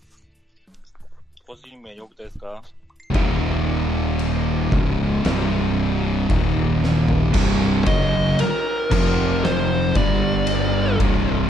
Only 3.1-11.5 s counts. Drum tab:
CC |x---x---x---x---|x-----x---------|
RD |----------------|--x-x-----x-x-x-|
SD |--------o-----o-|-o------o-------|
FT |---------------o|----------------|
BD |o-----o-----o---|o-o---o---o---o-|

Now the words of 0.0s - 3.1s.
個人名よくですか？